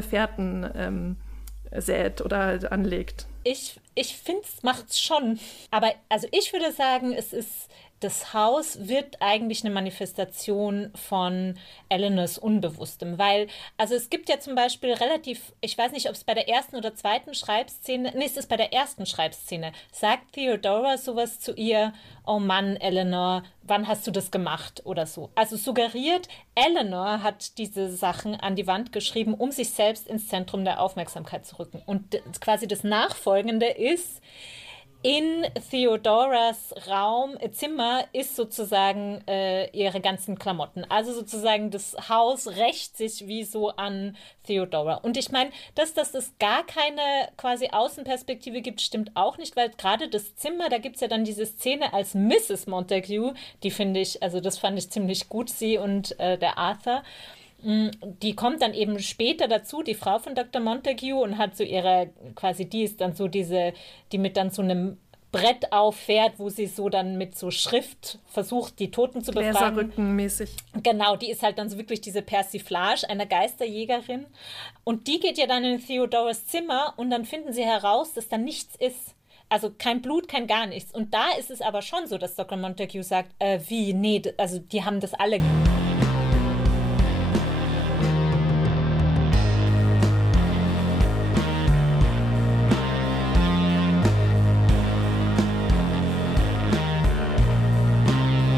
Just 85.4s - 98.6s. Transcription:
85.40 85.62 D#1 medium
85.40 85.65 D#2 loud
85.40 89.30 F3 medium
85.40 89.30 G4 medium
85.40 89.30 C5 medium
85.65 85.97 F1 loud
85.65 85.98 F2 loud
85.65 kick loud
85.65 open hi-hat medium
85.99 86.31 C2 medium
85.99 86.32 C3 loud
85.99 snare loud
85.99 open hi-hat medium
86.32 86.96 B1 loud
86.32 86.99 B2 loud
86.32 kick loud
86.32 open hi-hat medium
86.66 kick loud
86.66 open hi-hat medium
86.99 87.31 F1 loud
86.99 87.32 F2 loud
86.99 kick loud
86.99 open hi-hat medium
87.32 87.96 D#1 medium
87.32 87.99 D#2 medium
87.32 snare loud
87.32 open hi-hat medium
87.66 open hi-hat medium
87.99 88.63 D#2 loud
87.99 88.65 D#3 loud
87.99 snare medium
88.32 high tom medium
88.49 high tom medium
88.65 89.30 D#1 medium
88.65 89.32 D#2 loud
88.65 mid tom loud
89.00 floor tom loud
89.16 floor tom loud
89.32 90.30 G#1 loud
89.32 90.33 G#2 loud
89.32 98.58 G#3 medium
89.32 98.58 A#4 medium
89.32 98.58 D#5 medium
89.32 kick loud
89.32 crash loud
89.67 open hi-hat medium
90.00 snare loud
90.00 open hi-hat medium
90.34 90.97 F1 medium
90.34 91.00 F2 medium
90.34 kick loud
90.34 open hi-hat medium
90.67 open hi-hat medium
91.01 91.32 G#1 loud
91.01 91.34 G#2 loud
91.01 kick loud
91.01 open hi-hat medium
91.34 91.65 D#2 loud
91.34 91.67 D#3 loud
91.34 snare loud
91.34 open hi-hat loud
91.67 91.99 D2 medium
91.67 92.01 D3 loud
91.67 kick loud
91.67 open hi-hat medium
92.01 92.65 A#1 loud
92.01 92.68 A#2 loud
92.01 kick loud
92.01 open hi-hat medium
92.35 open hi-hat medium
92.68 93.31 C2 loud
92.68 93.35 C3 loud
92.68 snare loud
92.68 open hi-hat medium
93.03 open hi-hat medium
93.35 93.98 F2 loud
93.35 94.02 F3 loud
93.35 kick loud
93.35 open hi-hat medium
93.69 open hi-hat medium
94.02 94.66 G#1 loud
94.02 94.68 G#2 loud
94.02 snare loud
94.02 open hi-hat medium
94.36 open hi-hat medium
94.69 95.66 G#1 loud
94.69 95.70 G#2 loud
94.69 kick loud
94.69 open hi-hat loud
95.02 open hi-hat medium
95.36 snare loud
95.36 open hi-hat medium
95.69 96.33 F1 medium
95.69 96.37 F2 loud
95.69 kick loud
95.69 open hi-hat medium
96.02 open hi-hat loud
96.36 96.69 G#1 loud
96.36 96.70 G#2 loud
96.36 kick loud
96.36 open hi-hat medium
96.70 97.03 D#2 loud
96.70 97.04 D#3 loud
96.70 snare loud
96.70 open hi-hat medium
97.04 97.36 D2 loud
97.04 97.37 D3 loud
97.04 kick loud
97.04 open hi-hat medium
97.38 98.01 A#1 loud
97.38 98.05 A#2 loud
97.38 kick loud
97.38 open hi-hat medium
97.73 open hi-hat medium
98.05 98.58 C2 loud
98.05 98.58 C3 loud
98.05 snare loud
98.05 open hi-hat medium
98.39 open hi-hat medium

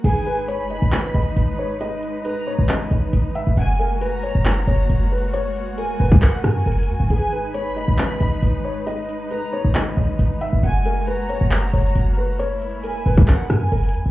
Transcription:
0.04 0.61 G#1 loud
0.04 3.54 G#3 medium
0.04 3.54 D#4 medium
0.04 0.25 G#4 loud
0.04 3.54 B4 medium
0.04 0.46 G#5 loud
0.04 closed hi-hat medium
0.04 crash loud
0.26 0.47 B4 medium
0.26 closed hi-hat medium
0.48 0.69 C#5 medium
0.48 1.77 B5 loud
0.48 closed hi-hat medium
0.60 0.81 F#1 loud
0.70 1.12 D#5 medium
0.70 closed hi-hat medium
0.82 1.13 G#1 loud
0.92 clap loud
0.92 closed hi-hat medium
1.14 1.36 G#1 loud
1.14 1.56 D#5 medium
1.14 closed hi-hat medium
1.22 closed hi-hat medium
1.29 closed hi-hat soft
1.37 2.55 G#1 loud
1.37 closed hi-hat medium
1.59 1.79 C#5 medium
1.81 2.22 D#5 loud
1.81 closed hi-hat medium
2.03 closed hi-hat medium
2.25 2.46 B4 medium
2.25 2.66 A#5 medium
2.25 closed hi-hat medium
2.47 2.68 C#5 medium
2.59 2.90 G#1 loud
2.69 2.89 D#5 medium
2.69 clap loud
2.69 closed hi-hat medium
2.91 3.12 G#1 loud
2.91 3.32 D#5 medium
2.91 closed hi-hat medium
3.13 3.45 G#1 loud
3.13 closed hi-hat medium
3.35 3.56 E5 medium
3.35 closed hi-hat medium
3.47 3.57 G#1 loud
3.57 4.32 F#1 loud
3.57 7.07 G#3 medium
3.57 7.07 A#3 medium
3.57 7.07 F#4 medium
3.57 3.78 F#5 loud
3.57 3.99 G#5 loud
3.57 closed hi-hat medium
3.79 4.00 A#4 medium
3.79 closed hi-hat medium
4.01 4.22 B4 medium
4.01 5.30 A#5 loud
4.01 closed hi-hat medium
4.23 4.65 C#5 medium
4.23 closed hi-hat medium
4.35 4.66 F#1 loud
4.45 clap loud
4.45 closed hi-hat medium
4.67 4.89 F#1 loud
4.67 5.09 C#5 medium
4.67 closed hi-hat medium
4.75 closed hi-hat medium
4.82 closed hi-hat soft
4.90 5.96 F#1 loud
4.90 closed hi-hat medium
5.12 5.32 B4 medium
5.33 5.75 C#5 loud
5.33 closed hi-hat medium
5.56 closed hi-hat medium
5.78 5.99 A#4 medium
5.78 6.19 G#5 loud
5.78 closed hi-hat medium
6.00 6.21 F#1 loud
6.00 6.21 B4 medium
6.12 kick loud
6.22 6.63 A#4 medium
6.22 6.43 F#5 medium
6.22 clap loud
6.22 closed hi-hat medium
6.44 6.65 F#2 loud
6.44 7.06 G#5 medium
6.44 cross-stick loud
6.44 closed hi-hat medium
6.66 6.90 F#1 loud
6.66 6.87 A#4 medium
6.66 closed hi-hat medium
6.72 closed hi-hat medium
6.78 closed hi-hat medium
6.83 closed hi-hat medium
6.88 6.99 F#2 loud
6.88 closed hi-hat medium
7.00 7.10 F#1 loud
7.10 7.67 G#1 loud
7.10 14.11 G#3 medium
7.10 10.60 D#4 medium
7.10 7.31 G#4 loud
7.10 10.60 B4 medium
7.10 7.52 G#5 loud
7.10 closed hi-hat medium
7.32 7.53 B4 medium
7.32 closed hi-hat medium
7.54 7.75 C#5 medium
7.54 8.83 B5 loud
7.54 closed hi-hat medium
7.66 7.87 F#1 loud
7.76 8.18 D#5 medium
7.76 closed hi-hat medium
7.88 8.19 G#1 loud
7.98 clap loud
7.98 closed hi-hat medium
8.20 8.42 G#1 loud
8.20 8.62 D#5 medium
8.20 closed hi-hat medium
8.28 closed hi-hat medium
8.35 closed hi-hat soft
8.42 9.60 G#1 loud
8.42 closed hi-hat medium
8.64 8.85 C#5 medium
8.87 9.28 D#5 loud
8.87 closed hi-hat medium
9.09 closed hi-hat medium
9.31 9.52 B4 medium
9.31 9.72 A#5 medium
9.31 closed hi-hat medium
9.53 9.74 C#5 medium
9.65 9.96 G#1 loud
9.75 9.95 D#5 medium
9.75 clap loud
9.75 closed hi-hat medium
9.97 10.18 G#1 loud
9.97 10.38 D#5 medium
9.97 closed hi-hat medium
10.19 10.51 G#1 loud
10.19 closed hi-hat medium
10.41 10.62 E5 medium
10.41 closed hi-hat medium
10.53 10.63 G#1 loud
10.63 11.38 F#1 loud
10.63 14.11 A#3 medium
10.63 12.38 F#4 medium
10.63 10.84 F#5 loud
10.63 11.05 G#5 loud
10.63 closed hi-hat medium
10.85 11.06 A#4 medium
10.85 closed hi-hat medium
11.07 11.28 B4 medium
11.07 12.36 A#5 loud
11.07 closed hi-hat medium
11.29 11.71 C#5 medium
11.29 closed hi-hat medium
11.41 11.72 F#1 loud
11.51 clap loud
11.51 closed hi-hat medium
11.73 11.95 F#1 loud
11.73 12.15 C#5 medium
11.73 closed hi-hat medium
11.81 closed hi-hat medium
11.88 closed hi-hat soft
11.95 13.02 F#1 loud
11.95 closed hi-hat medium
12.17 12.38 B4 medium
12.39 14.11 E4 medium
12.39 12.81 C#5 loud
12.39 closed hi-hat medium
12.62 closed hi-hat medium
12.83 13.04 A#4 medium
12.83 13.25 G#5 loud
12.83 closed hi-hat medium
13.06 13.27 F#1 loud
13.06 13.27 B4 medium
13.17 kick loud
13.28 13.69 A#4 loud
13.28 13.49 F#5 loud
13.28 clap loud
13.28 closed hi-hat medium
13.50 13.71 F#2 loud
13.50 14.11 G#5 medium
13.50 cross-stick loud
13.50 closed hi-hat medium
13.72 13.95 F#1 loud
13.72 13.93 A#4 medium
13.72 closed hi-hat medium
13.78 closed hi-hat medium
13.84 closed hi-hat medium
13.89 closed hi-hat medium
13.94 14.05 F#2 loud
13.94 closed hi-hat medium
14.06 14.11 F#1 loud

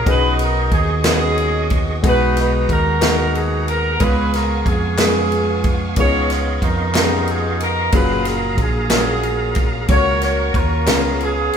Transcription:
0.00 3.96 G#4 medium
0.05 0.68 B1 medium
0.05 1.01 B2 medium
0.05 0.89 B3 medium
0.05 0.90 C#4 medium
0.05 0.90 D#4 medium
0.05 1.02 D#4 medium
0.05 0.90 F#4 medium
0.05 0.91 G#4 medium
0.05 0.39 B4 loud
0.05 2.01 D#5 medium
0.05 2.01 C#6 medium
0.05 kick loud
0.05 ride medium
0.10 0.72 G#4 medium
0.39 0.74 A#4 loud
0.39 ride medium
0.72 1.99 D#2 loud
0.72 1.04 G#4 loud
0.72 kick medium
0.72 ride soft
1.04 1.88 B3 medium
1.04 1.88 C#4 medium
1.04 1.88 D#4 medium
1.04 1.89 F#4 medium
1.04 1.12 A#4 medium
1.04 snare loud
1.04 clap medium
1.04 ride medium
1.08 2.01 C#4 medium
1.08 2.01 D#4 medium
1.08 1.77 G#4 loud
1.13 1.92 B4 medium
1.38 ride soft
1.70 kick medium
1.70 ride soft
2.02 2.65 B1 loud
2.02 2.98 B2 medium
2.02 2.86 G#3 medium
2.02 2.86 B3 medium
2.02 2.86 D#4 medium
2.02 2.87 F#4 medium
2.02 2.87 G#4 medium
2.02 3.98 F#5 medium
2.02 3.98 A#5 medium
2.02 kick loud
2.02 ride medium
2.07 2.70 D#4 medium
2.07 2.71 F#4 medium
2.07 2.36 B4 loud
2.37 2.68 B4 loud
2.37 snare soft
2.37 ride soft
2.69 3.97 D#2 medium
2.69 3.64 D#4 medium
2.69 3.65 F#4 medium
2.69 3.36 A#4 loud
2.69 kick medium
2.69 ride soft
3.00 3.84 B3 medium
3.00 3.85 D#4 medium
3.00 3.85 F#4 medium
3.00 3.85 G#4 medium
3.00 3.84 A#4 medium
3.00 snare loud
3.00 clap medium
3.00 ride medium
3.35 3.68 G#4 medium
3.35 ride soft
3.68 4.01 A#4 loud
3.68 ride soft
4.00 4.62 C#2 medium
4.00 4.95 C#3 medium
4.00 4.83 G#3 medium
4.00 4.83 B3 medium
4.00 7.90 B3 medium
4.00 4.83 C#4 medium
4.00 4.84 F4 medium
4.00 4.95 F4 medium
4.00 4.66 G#4 medium
4.00 4.84 G#4 medium
4.00 4.33 B4 loud
4.00 5.96 F5 medium
4.00 5.96 G#5 medium
4.00 7.90 C#6 medium
4.00 kick loud
4.00 ride medium
4.34 4.67 A#4 loud
4.34 snare soft
4.34 ride soft
4.66 5.93 F2 medium
4.66 4.98 G#4 medium
4.66 kick medium
4.66 ride soft
4.98 5.81 G#3 medium
4.98 5.81 B3 medium
4.98 5.82 B3 medium
4.98 5.82 C#4 medium
4.98 5.82 F4 medium
4.98 5.68 G#4 loud
4.98 5.82 G#4 medium
4.98 snare loud
4.98 clap medium
4.98 ride medium
5.32 ride soft
5.64 kick loud
5.64 ride soft
5.96 6.58 C#2 loud
5.96 6.92 C#3 medium
5.96 6.80 B3 medium
5.96 6.80 C#4 medium
5.96 6.80 D#4 medium
5.96 6.63 F4 medium
5.96 6.81 F4 medium
5.96 6.92 G#4 medium
5.96 6.81 G#4 medium
5.96 6.29 C#5 loud
5.96 7.91 D#5 medium
5.96 9.86 F5 medium
5.96 kick loud
5.96 ride medium
6.30 6.61 C#5 medium
6.30 snare soft
6.30 ride soft
6.62 7.89 F2 medium
6.62 7.57 D#4 medium
6.62 7.57 F4 medium
6.62 7.29 A#4 loud
6.62 kick medium
6.62 ride soft
6.95 7.78 B3 medium
6.95 7.78 C#4 medium
6.95 7.78 D#4 medium
6.95 7.79 F4 medium
6.95 7.02 G4 medium
6.95 snare loud
6.95 clap medium
6.95 ride medium
7.04 7.82 G#4 medium
7.28 7.61 G#4 medium
7.28 ride soft
7.60 7.94 A#4 medium
7.60 ride soft
7.92 8.59 F#1 loud
7.92 8.76 A#2 medium
7.92 8.76 F#3 medium
7.92 8.76 C#4 medium
7.92 8.76 F4 medium
7.92 8.88 F4 medium
7.92 9.87 G#4 medium
7.92 8.59 G#4 medium
7.92 8.77 G#4 medium
7.92 8.25 B4 loud
7.92 9.87 A#5 medium
7.92 kick loud
7.92 ride medium
8.25 8.59 A#4 medium
8.25 snare soft
8.25 ride soft
8.58 9.85 A#1 medium
8.58 8.91 G#4 medium
8.58 kick medium
8.58 ride soft
8.90 9.75 F#3 medium
8.90 9.74 A#3 medium
8.90 9.74 C#4 medium
8.90 9.86 C#4 medium
8.90 9.86 F4 medium
8.90 9.75 F4 medium
8.90 9.61 G#4 medium
8.90 9.75 A#4 medium
8.90 snare loud
8.90 clap medium
8.90 ride medium
9.23 ride soft
9.55 kick medium
9.55 ride soft
9.88 10.50 C#2 loud
9.88 10.83 C#3 medium
9.88 10.72 A#3 medium
9.88 10.72 C#4 medium
9.88 10.72 F#4 medium
9.88 10.84 F#4 medium
9.88 9.96 A4 medium
9.88 10.87 A#4 medium
9.88 10.55 A#4 medium
9.88 11.56 C#5 medium
9.88 10.73 C#5 medium
9.88 10.21 C#5 loud
9.88 10.86 C#6 medium
9.88 kick loud
9.88 ride medium
9.96 10.76 A#4 medium
10.22 10.53 C#5 loud
10.22 snare soft
10.22 ride soft
10.54 10.88 D#2 medium
10.54 11.21 F4 medium
10.54 11.21 A#4 loud
10.54 kick medium
10.54 ride soft
10.86 11.49 C#2 loud
10.86 11.56 C#3 medium
10.86 11.56 B3 medium
10.86 11.56 C#4 medium
10.86 11.56 F4 medium
10.86 11.56 G#4 medium
10.86 11.56 C#5 medium
10.86 11.56 F5 medium
10.86 snare loud
10.86 clap medium
10.86 ride medium
11.21 11.56 B3 medium
11.21 11.56 F4 medium
11.21 11.56 G#4 loud
11.21 ride soft

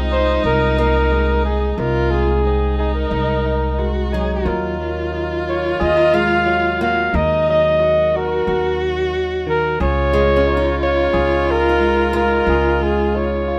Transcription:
0.00 0.40 C2 medium
0.00 1.74 C3 medium
0.00 1.11 G#3 medium
0.00 1.55 C4 medium
0.00 1.74 C4 medium
0.00 0.11 D#4 medium
0.00 1.75 D#4 soft
0.00 1.80 D#4 loud
0.00 1.95 F4 soft
0.00 1.77 G#4 medium
0.11 0.43 D#4 medium
0.11 0.42 C5 medium
0.44 1.74 C2 medium
0.44 0.78 D#4 medium
0.44 0.76 A#4 loud
0.78 2.90 A#3 medium
0.78 1.45 D#4 medium
0.78 1.41 A#4 medium
1.12 1.74 G#3 medium
1.45 1.79 D#4 medium
1.45 1.73 G#4 medium
1.73 1.80 G#4 medium
1.78 3.08 C2 medium
1.78 4.43 C3 medium
1.78 2.80 D#4 medium
1.78 2.44 F4 loud
1.78 2.12 A#4 medium
2.11 3.78 G#3 medium
2.11 2.78 G#4 medium
2.44 4.43 C4 medium
2.44 3.80 D#4 medium
2.78 3.12 D#4 medium
2.78 2.94 G#4 medium
2.95 3.92 A#4 medium
3.11 4.42 C2 medium
3.11 3.46 D#4 medium
3.46 4.13 D#4 medium
3.78 4.42 G#3 medium
3.78 4.14 F#4 medium
4.13 4.76 F#3 medium
4.13 4.47 D#4 medium
4.13 4.47 G#4 medium
4.45 5.76 D#2 medium
4.45 7.09 D#3 medium
4.45 4.80 F#3 medium
4.45 5.12 D#4 medium
4.45 7.14 F4 loud
4.45 5.80 A#4 medium
4.80 6.45 F#3 medium
5.12 7.81 D#4 medium
5.49 5.83 C#5 medium
5.80 7.10 D#2 medium
5.80 5.97 G#4 medium
5.80 6.16 D#5 medium
5.97 7.14 A#4 medium
6.14 8.25 G#3 medium
6.14 6.81 F5 loud
6.46 7.47 F#3 medium
6.81 8.92 A#3 medium
6.81 7.10 F#4 medium
6.81 7.17 F5 loud
7.13 8.43 D#2 medium
7.13 9.14 D#3 medium
7.13 7.81 D#4 loud
7.13 9.77 A#4 medium
7.13 7.48 D#5 medium
7.49 9.81 F#3 medium
7.49 8.18 D#5 medium
7.80 9.83 D#4 medium
7.80 9.79 F#4 loud
8.16 8.47 F#4 medium
8.16 8.82 A#4 medium
8.47 9.76 D#2 medium
8.47 8.81 F#4 medium
9.47 9.80 D#3 medium
9.47 9.79 A#4 medium
9.80 11.09 C#2 medium
9.80 12.46 C#3 medium
9.80 13.58 F4 loud
9.80 11.13 G#4 medium
9.80 10.77 C#5 loud
10.13 11.80 G#3 medium
10.13 12.12 G#3 medium
10.36 12.44 C#4 soft
10.47 12.43 D#4 medium
10.57 11.68 D#4 soft
10.81 11.47 F4 medium
10.81 11.53 C#5 loud
11.14 12.43 C#2 medium
11.14 12.49 G#4 medium
11.47 12.15 F4 medium
11.47 12.15 A#4 medium
11.69 13.58 D#4 soft
11.80 12.81 G#3 medium
12.13 13.58 G#3 medium
12.13 13.18 F4 medium
12.13 12.85 A#4 medium
12.47 13.58 C#2 medium
12.47 13.58 C#3 medium
12.47 13.58 G#4 medium
12.81 13.58 G#3 medium
12.81 13.18 G#4 medium
13.15 13.58 D#4 medium
13.15 13.58 C#5 medium
13.48 13.58 F4 medium

